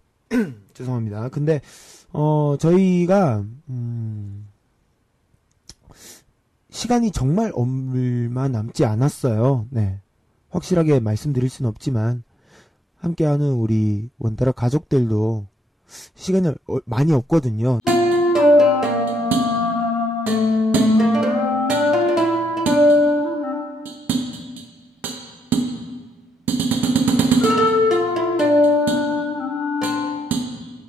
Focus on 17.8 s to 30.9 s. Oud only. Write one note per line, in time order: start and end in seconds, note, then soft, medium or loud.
17.87 18.35 F4 loud
18.35 18.59 D4 medium
18.60 18.84 C4 medium
18.83 20.27 A#3 medium
20.27 20.74 A3 medium
20.75 20.99 A3 medium
21.00 21.16 A#3 medium
21.15 21.22 D4 medium
21.23 21.72 C4 medium
21.70 21.93 D4 medium
21.93 22.08 F4 medium
22.09 22.17 D4 medium
22.17 22.56 E4 medium
22.57 22.65 E4 medium
22.66 23.57 D4 medium
27.44 27.50 A4 loud
27.50 27.57 A#4 medium
27.58 27.92 A4 loud
27.91 28.16 F4 medium
28.16 28.38 E4 medium
28.39 29.87 D4 medium
29.82 30.27 C4 medium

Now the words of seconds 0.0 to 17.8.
죄송합니다. 근데 어 저희가 음 시간이 정말 얼마 남지 않았어요. 네. 확실하게 말씀드릴 수는 없지만 함께하는 우리 원따라 가족들도 시간이 어- 많이 없거든요.